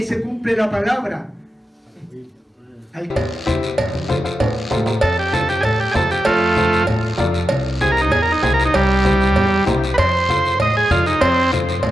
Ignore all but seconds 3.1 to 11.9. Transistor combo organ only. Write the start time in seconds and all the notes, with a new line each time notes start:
5.02 A4
5.19 G4
5.33 A4
5.49 G4
5.61 G#4
5.65 A4
5.80 G4
5.91 G#4
5.96 A4
6.11 G4
6.25 A3 F4
7.81 G#4
7.92 A#4
8.02 D#4
8.12 G#4
8.22 A#4
8.32 D#4
8.43 G#4
8.54 A#4
8.65 D#4
8.75 G3
9.94 B4
9.99 C5
10.62 D#5
10.77 G#4
10.91 F4
11.07 D#4
11.21 C4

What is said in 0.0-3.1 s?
se cumple la palabra. Al